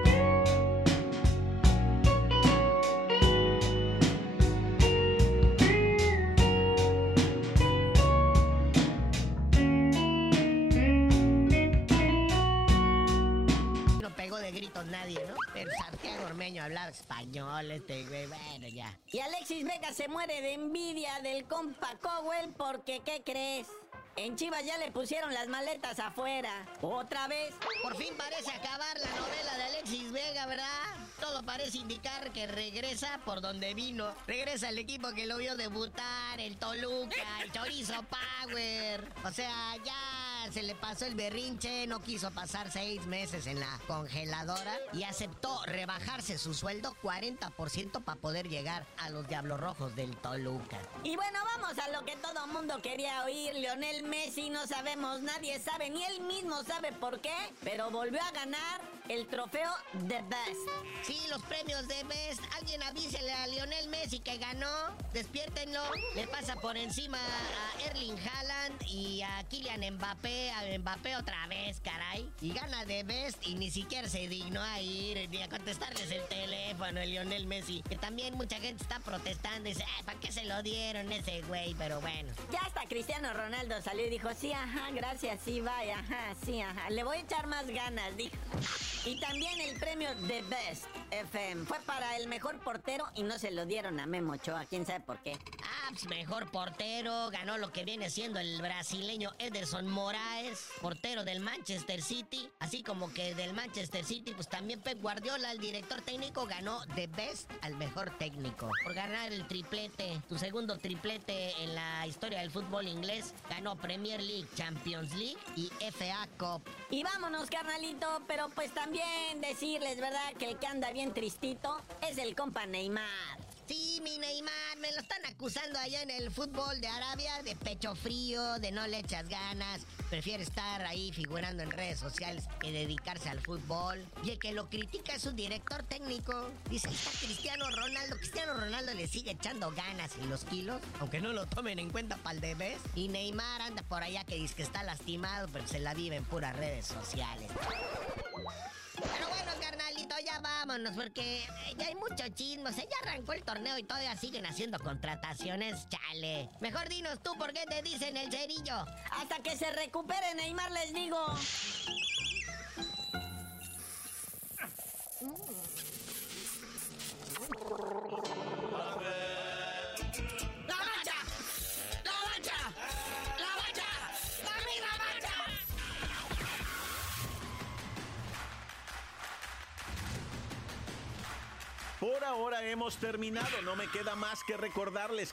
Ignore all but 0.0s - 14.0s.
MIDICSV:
0, 0, Header, 1, 6, 480
1, 0, Start_track
1, 0, Tempo, 789474
1, 33, Time_signature, 4, 2, 24, 8
1, 8514, End_track
2, 0, Start_track
2, 0, Title_t, "Clean electric guitar"
2, 0, Program_c, 0, 27
2, 41, Note_on_c, 0, 73, 109
2, 974, Note_off_c, 0, 73, 0
2, 1255, Note_on_c, 0, 73, 98
2, 1291, Note_off_c, 0, 73, 0
2, 1403, Note_on_c, 0, 71, 92
2, 1489, Note_off_c, 0, 71, 0
2, 1504, Note_on_c, 0, 73, 103
2, 1849, Note_off_c, 0, 73, 0
2, 1883, Note_on_c, 0, 71, 102
2, 2903, Note_off_c, 0, 71, 0
2, 2932, Note_on_c, 0, 70, 98
2, 3379, Note_off_c, 0, 70, 0
2, 3416, Note_on_c, 0, 68, 90
2, 3738, Note_off_c, 0, 68, 0
2, 3738, Note_on_c, 0, 66, 90
2, 3861, Note_off_c, 0, 66, 0
2, 3893, Note_on_c, 0, 70, 104
2, 4579, Note_off_c, 0, 70, 0
2, 4623, Note_on_c, 0, 71, 88
2, 4852, Note_off_c, 0, 71, 0
2, 4854, Note_on_c, 0, 73, 90
2, 5540, Note_off_c, 0, 73, 0
2, 5814, Note_on_c, 0, 61, 81
2, 6029, Note_off_c, 0, 61, 0
2, 6053, Note_on_c, 0, 64, 80
2, 6288, Note_on_c, 0, 63, 83
2, 6291, Note_off_c, 0, 64, 0
2, 6529, Note_off_c, 0, 63, 0
2, 6542, Note_on_c, 0, 61, 83
2, 7004, Note_off_c, 0, 61, 0
2, 7006, Note_on_c, 0, 63, 81
2, 7070, Note_off_c, 0, 63, 0
2, 7247, Note_on_c, 0, 64, 93
2, 7287, Note_on_c, 0, 63, 76
2, 7289, Note_off_c, 0, 64, 0
2, 7338, Note_off_c, 0, 63, 0
2, 7348, Note_on_c, 0, 64, 86
2, 7472, Note_off_c, 0, 64, 0
2, 7488, Note_on_c, 0, 66, 88
2, 7712, Note_off_c, 0, 66, 0
2, 7719, Note_on_c, 0, 66, 95
2, 8514, Note_off_c, 0, 66, 0
2, 8514, End_track
3, 0, Start_track
3, 0, Title_t, "Nylon-string guitar"
3, 0, Program_c, 1, 24
3, 19, Note_on_c, 1, 54, 80
3, 33, Note_on_c, 1, 61, 92
3, 45, Note_on_c, 1, 63, 88
3, 51, Note_on_c, 1, 70, 93
3, 989, Note_off_c, 1, 54, 0
3, 991, Note_on_c, 1, 54, 65
3, 994, Note_off_c, 1, 61, 0
3, 1002, Note_on_c, 1, 61, 71
3, 1003, Note_off_c, 1, 70, 0
3, 1006, Note_off_c, 1, 63, 0
3, 1009, Note_on_c, 1, 63, 74
3, 1020, Note_on_c, 1, 70, 81
3, 1469, Note_off_c, 1, 54, 0
3, 1472, Note_off_c, 1, 61, 0
3, 1472, Note_on_c, 1, 54, 60
3, 1480, Note_on_c, 1, 61, 63
3, 1485, Note_off_c, 1, 63, 0
3, 1487, Note_off_c, 1, 70, 0
3, 1488, Note_on_c, 1, 63, 67
3, 1493, Note_on_c, 1, 70, 67
3, 1947, Note_off_c, 1, 54, 0
3, 1950, Note_on_c, 1, 56, 90
3, 1952, Note_off_c, 1, 61, 0
3, 1954, Note_off_c, 1, 63, 0
3, 1954, Note_on_c, 1, 63, 85
3, 1959, Note_on_c, 1, 66, 91
3, 1963, Note_off_c, 1, 70, 0
3, 1965, Note_on_c, 1, 71, 97
3, 2662, Note_off_c, 1, 71, 0
3, 2670, Note_on_c, 1, 71, 58
3, 2672, Note_off_c, 1, 56, 0
3, 2678, Note_off_c, 1, 66, 0
3, 2680, Note_on_c, 1, 66, 53
3, 2687, Note_off_c, 1, 63, 0
3, 2690, Note_on_c, 1, 63, 50
3, 2907, Note_on_c, 1, 56, 64
3, 2911, Note_off_c, 1, 63, 0
3, 2912, Note_off_c, 1, 71, 0
3, 2917, Note_off_c, 1, 66, 0
3, 2918, Note_on_c, 1, 63, 63
3, 2925, Note_on_c, 1, 66, 65
3, 3380, Note_off_c, 1, 56, 0
3, 3387, Note_on_c, 1, 56, 60
3, 3390, Note_off_c, 1, 63, 0
3, 3392, Note_on_c, 1, 63, 64
3, 3399, Note_off_c, 1, 66, 0
3, 3402, Note_on_c, 1, 66, 63
3, 3411, Note_on_c, 1, 71, 64
3, 3871, Note_off_c, 1, 56, 0
3, 3875, Note_off_c, 1, 63, 0
3, 3875, Note_on_c, 1, 54, 92
3, 3877, Note_on_c, 1, 61, 79
3, 3878, Note_off_c, 1, 66, 0
3, 3883, Note_off_c, 1, 71, 0
3, 3885, Note_on_c, 1, 63, 88
3, 3886, Note_on_c, 1, 70, 95
3, 4595, Note_off_c, 1, 54, 0
3, 4601, Note_off_c, 1, 63, 0
3, 4604, Note_on_c, 1, 63, 48
3, 4614, Note_off_c, 1, 61, 0
3, 4617, Note_on_c, 1, 61, 46
3, 4829, Note_on_c, 1, 49, 62
3, 4837, Note_off_c, 1, 61, 0
3, 4839, Note_off_c, 1, 63, 0
3, 4839, Note_on_c, 1, 52, 60
3, 4848, Note_on_c, 1, 58, 70
3, 4849, Note_off_c, 1, 70, 0
3, 4851, Note_on_c, 1, 63, 71
3, 5308, Note_off_c, 1, 49, 0
3, 5316, Note_on_c, 1, 49, 64
3, 5317, Note_off_c, 1, 52, 0
3, 5324, Note_on_c, 1, 52, 64
3, 5329, Note_off_c, 1, 58, 0
3, 5331, Note_on_c, 1, 58, 66
3, 5334, Note_off_c, 1, 63, 0
3, 5340, Note_on_c, 1, 63, 71
3, 5794, Note_off_c, 1, 52, 0
3, 5796, Note_off_c, 1, 49, 0
3, 5796, Note_off_c, 1, 58, 0
3, 5796, Note_on_c, 1, 58, 75
3, 5802, Note_on_c, 1, 61, 75
3, 5815, Note_off_c, 1, 63, 0
3, 5818, Note_on_c, 1, 66, 78
3, 6737, Note_on_c, 1, 51, 61
3, 6749, Note_off_c, 1, 58, 0
3, 6749, Note_off_c, 1, 61, 0
3, 6752, Note_on_c, 1, 58, 59
3, 6756, Note_on_c, 1, 61, 63
3, 6762, Note_off_c, 1, 66, 0
3, 6764, Note_on_c, 1, 66, 67
3, 6963, Note_off_c, 1, 66, 0
3, 6970, Note_on_c, 1, 66, 52
3, 6982, Note_off_c, 1, 61, 0
3, 6987, Note_off_c, 1, 51, 0
3, 6987, Note_off_c, 1, 58, 0
3, 6989, Note_on_c, 1, 61, 47
3, 6994, Note_on_c, 1, 58, 40
3, 7706, Note_on_c, 1, 54, 71
3, 7709, Note_off_c, 1, 58, 0
3, 7712, Note_on_c, 1, 58, 80
3, 7713, Note_off_c, 1, 61, 0
3, 7722, Note_on_c, 1, 63, 77
3, 7730, Note_off_c, 1, 66, 0
3, 7732, Note_on_c, 1, 66, 85
3, 8514, Note_off_c, 1, 54, 0
3, 8514, Note_off_c, 1, 58, 0
3, 8514, Note_off_c, 1, 63, 0
3, 8514, Note_off_c, 1, 66, 0
3, 8514, End_track
4, 0, Start_track
4, 0, Title_t, "String machine"
4, 0, Program_c, 2, 50
4, 0, Note_on_c, 2, 51, 89
4, 26, Note_on_c, 2, 61, 75
4, 28, Note_on_c, 2, 58, 86
4, 28, Note_on_c, 2, 66, 92
4, 29, Note_on_c, 2, 54, 85
4, 1931, Note_off_c, 2, 61, 0
4, 1933, Note_off_c, 2, 58, 0
4, 1963, Note_on_c, 2, 59, 76
4, 1968, Note_on_c, 2, 56, 84
4, 3850, Note_off_c, 2, 51, 0
4, 3860, Note_off_c, 2, 59, 0
4, 3863, Note_off_c, 2, 56, 0
4, 3874, Note_on_c, 2, 46, 81
4, 3874, Note_on_c, 2, 61, 78
4, 3875, Note_on_c, 2, 51, 83
4, 4808, Note_off_c, 2, 66, 0
4, 4809, Note_off_c, 2, 54, 0
4, 4825, Note_off_c, 2, 51, 0
4, 4825, Note_off_c, 2, 61, 0
4, 4846, Note_on_c, 2, 52, 77
4, 4847, Note_on_c, 2, 63, 86
4, 4852, Note_on_c, 2, 49, 80
4, 4852, Note_on_c, 2, 56, 77
4, 5776, Note_off_c, 2, 46, 0
4, 5791, Note_off_c, 2, 52, 0
4, 5792, Note_off_c, 2, 63, 0
4, 5794, Note_off_c, 2, 49, 0
4, 5794, Note_off_c, 2, 56, 0
4, 8514, End_track
5, 0, Start_track
5, 0, Title_t, "Picked electric bass"
5, 0, Program_c, 3, 34
5, 33, Note_on_c, 3, 30, 114
5, 225, Note_off_c, 3, 30, 0
5, 270, Note_on_c, 3, 30, 97
5, 579, Note_off_c, 3, 30, 0
5, 757, Note_on_c, 3, 30, 108
5, 948, Note_off_c, 3, 30, 0
5, 994, Note_on_c, 3, 34, 98
5, 1186, Note_off_c, 3, 34, 0
5, 1242, Note_on_c, 3, 34, 85
5, 1623, Note_off_c, 3, 34, 0
5, 1959, Note_on_c, 3, 32, 117
5, 2149, Note_off_c, 3, 32, 0
5, 2198, Note_on_c, 3, 32, 94
5, 2504, Note_off_c, 3, 32, 0
5, 2676, Note_on_c, 3, 32, 103
5, 2867, Note_off_c, 3, 32, 0
5, 2915, Note_on_c, 3, 30, 102
5, 3107, Note_off_c, 3, 30, 0
5, 3162, Note_on_c, 3, 35, 96
5, 3351, Note_off_c, 3, 35, 0
5, 3394, Note_on_c, 3, 32, 93
5, 3586, Note_off_c, 3, 32, 0
5, 3641, Note_on_c, 3, 28, 96
5, 3831, Note_off_c, 3, 28, 0
5, 3876, Note_on_c, 3, 30, 95
5, 4068, Note_off_c, 3, 30, 0
5, 4121, Note_on_c, 3, 30, 96
5, 4426, Note_off_c, 3, 30, 0
5, 4595, Note_on_c, 3, 30, 109
5, 4787, Note_off_c, 3, 30, 0
5, 4834, Note_on_c, 3, 37, 105
5, 5026, Note_off_c, 3, 37, 0
5, 5080, Note_on_c, 3, 37, 93
5, 5270, Note_off_c, 3, 37, 0
5, 5460, Note_on_c, 3, 35, 87
5, 5537, Note_off_c, 3, 35, 0
5, 5553, Note_on_c, 3, 35, 96
5, 5669, Note_off_c, 3, 35, 0
5, 5695, Note_on_c, 3, 37, 103
5, 5774, Note_off_c, 3, 37, 0
5, 5794, Note_on_c, 3, 39, 95
5, 6491, Note_off_c, 3, 39, 0
5, 6507, Note_on_c, 3, 37, 87
5, 6703, Note_off_c, 3, 37, 0
5, 6751, Note_on_c, 3, 34, 95
5, 6945, Note_off_c, 3, 34, 0
5, 6994, Note_on_c, 3, 30, 82
5, 7187, Note_off_c, 3, 30, 0
5, 7238, Note_on_c, 3, 34, 89
5, 7429, Note_off_c, 3, 34, 0
5, 7476, Note_on_c, 3, 34, 78
5, 7669, Note_off_c, 3, 34, 0
5, 7708, Note_on_c, 3, 35, 94
5, 7904, Note_off_c, 3, 35, 0
5, 7959, Note_on_c, 3, 35, 89
5, 8343, Note_off_c, 3, 35, 0
5, 8433, Note_on_c, 3, 34, 80
5, 8514, Note_off_c, 3, 34, 0
5, 8514, End_track
6, 0, Start_track
6, 0, Title_t, "Drums"
6, 33, Note_on_c, 9, 36, 117
6, 33, Note_on_c, 9, 42, 85
6, 94, Note_off_c, 9, 36, 0
6, 94, Note_off_c, 9, 42, 0
6, 278, Note_on_c, 9, 42, 71
6, 339, Note_off_c, 9, 42, 0
6, 524, Note_on_c, 9, 38, 100
6, 525, Note_on_c, 9, 42, 86
6, 584, Note_off_c, 9, 38, 0
6, 586, Note_off_c, 9, 42, 0
6, 677, Note_on_c, 9, 38, 40
6, 738, Note_off_c, 9, 38, 0
6, 755, Note_on_c, 9, 36, 84
6, 760, Note_on_c, 9, 42, 63
6, 816, Note_off_c, 9, 36, 0
6, 821, Note_off_c, 9, 42, 0
6, 996, Note_on_c, 9, 36, 102
6, 1001, Note_on_c, 9, 42, 94
6, 1057, Note_off_c, 9, 36, 0
6, 1061, Note_off_c, 9, 42, 0
6, 1241, Note_on_c, 9, 36, 91
6, 1241, Note_on_c, 9, 42, 65
6, 1302, Note_off_c, 9, 36, 0
6, 1302, Note_off_c, 9, 42, 0
6, 1475, Note_on_c, 9, 42, 94
6, 1488, Note_on_c, 9, 38, 124
6, 1536, Note_off_c, 9, 42, 0
6, 1549, Note_off_c, 9, 38, 0
6, 1719, Note_on_c, 9, 42, 82
6, 1780, Note_off_c, 9, 42, 0
6, 1958, Note_on_c, 9, 36, 116
6, 1959, Note_on_c, 9, 42, 84
6, 2019, Note_off_c, 9, 36, 0
6, 2020, Note_off_c, 9, 42, 0
6, 2197, Note_on_c, 9, 42, 74
6, 2257, Note_off_c, 9, 42, 0
6, 2440, Note_on_c, 9, 38, 102
6, 2441, Note_on_c, 9, 42, 88
6, 2501, Note_off_c, 9, 38, 0
6, 2502, Note_off_c, 9, 42, 0
6, 2676, Note_on_c, 9, 36, 92
6, 2682, Note_on_c, 9, 42, 68
6, 2737, Note_off_c, 9, 36, 0
6, 2743, Note_off_c, 9, 42, 0
6, 2916, Note_on_c, 9, 36, 101
6, 2920, Note_on_c, 9, 42, 99
6, 2977, Note_off_c, 9, 36, 0
6, 2981, Note_off_c, 9, 42, 0
6, 3157, Note_on_c, 9, 42, 70
6, 3161, Note_on_c, 9, 36, 97
6, 3218, Note_off_c, 9, 42, 0
6, 3221, Note_off_c, 9, 36, 0
6, 3300, Note_on_c, 9, 36, 88
6, 3361, Note_off_c, 9, 36, 0
6, 3396, Note_on_c, 9, 42, 98
6, 3409, Note_on_c, 9, 38, 127
6, 3457, Note_off_c, 9, 42, 0
6, 3469, Note_off_c, 9, 38, 0
6, 3639, Note_on_c, 9, 42, 85
6, 3700, Note_off_c, 9, 42, 0
6, 3876, Note_on_c, 9, 42, 91
6, 3877, Note_on_c, 9, 36, 116
6, 3937, Note_off_c, 9, 42, 0
6, 3938, Note_off_c, 9, 36, 0
6, 4118, Note_on_c, 9, 42, 73
6, 4179, Note_off_c, 9, 42, 0
6, 4357, Note_on_c, 9, 38, 100
6, 4359, Note_on_c, 9, 42, 88
6, 4418, Note_off_c, 9, 38, 0
6, 4419, Note_off_c, 9, 42, 0
6, 4513, Note_on_c, 9, 38, 41
6, 4574, Note_off_c, 9, 38, 0
6, 4594, Note_on_c, 9, 36, 92
6, 4599, Note_on_c, 9, 42, 65
6, 4655, Note_off_c, 9, 36, 0
6, 4659, Note_off_c, 9, 42, 0
6, 4834, Note_on_c, 9, 36, 99
6, 4835, Note_on_c, 9, 42, 101
6, 4895, Note_off_c, 9, 36, 0
6, 4896, Note_off_c, 9, 42, 0
6, 5076, Note_on_c, 9, 42, 65
6, 5078, Note_on_c, 9, 36, 97
6, 5137, Note_off_c, 9, 42, 0
6, 5139, Note_off_c, 9, 36, 0
6, 5314, Note_on_c, 9, 42, 94
6, 5326, Note_on_c, 9, 38, 122
6, 5375, Note_off_c, 9, 42, 0
6, 5387, Note_off_c, 9, 38, 0
6, 5552, Note_on_c, 9, 42, 85
6, 5613, Note_off_c, 9, 42, 0
6, 5793, Note_on_c, 9, 42, 81
6, 5794, Note_on_c, 9, 36, 105
6, 5854, Note_off_c, 9, 42, 0
6, 5855, Note_off_c, 9, 36, 0
6, 6033, Note_on_c, 9, 42, 62
6, 6094, Note_off_c, 9, 42, 0
6, 6274, Note_on_c, 9, 38, 101
6, 6276, Note_on_c, 9, 42, 76
6, 6335, Note_off_c, 9, 38, 0
6, 6336, Note_off_c, 9, 42, 0
6, 6510, Note_on_c, 9, 36, 80
6, 6514, Note_on_c, 9, 42, 60
6, 6571, Note_off_c, 9, 36, 0
6, 6575, Note_off_c, 9, 42, 0
6, 6750, Note_on_c, 9, 36, 86
6, 6755, Note_on_c, 9, 42, 91
6, 6810, Note_off_c, 9, 36, 0
6, 6816, Note_off_c, 9, 42, 0
6, 6993, Note_on_c, 9, 42, 59
6, 6995, Note_on_c, 9, 36, 83
6, 7054, Note_off_c, 9, 42, 0
6, 7056, Note_off_c, 9, 36, 0
6, 7134, Note_on_c, 9, 36, 82
6, 7195, Note_off_c, 9, 36, 0
6, 7227, Note_on_c, 9, 42, 85
6, 7239, Note_on_c, 9, 38, 111
6, 7287, Note_off_c, 9, 42, 0
6, 7300, Note_off_c, 9, 38, 0
6, 7472, Note_on_c, 9, 42, 77
6, 7532, Note_off_c, 9, 42, 0
6, 7711, Note_on_c, 9, 36, 110
6, 7712, Note_on_c, 9, 42, 79
6, 7772, Note_off_c, 9, 36, 0
6, 7772, Note_off_c, 9, 42, 0
6, 7949, Note_on_c, 9, 42, 64
6, 8009, Note_off_c, 9, 42, 0
6, 8197, Note_on_c, 9, 38, 90
6, 8198, Note_on_c, 9, 42, 77
6, 8257, Note_off_c, 9, 38, 0
6, 8259, Note_off_c, 9, 42, 0
6, 8354, Note_on_c, 9, 38, 38
6, 8415, Note_off_c, 9, 38, 0
6, 8433, Note_on_c, 9, 36, 80
6, 8441, Note_on_c, 9, 42, 59
6, 8493, Note_off_c, 9, 36, 0
6, 8502, Note_off_c, 9, 42, 0
6, 8514, End_track
0, 0, End_of_file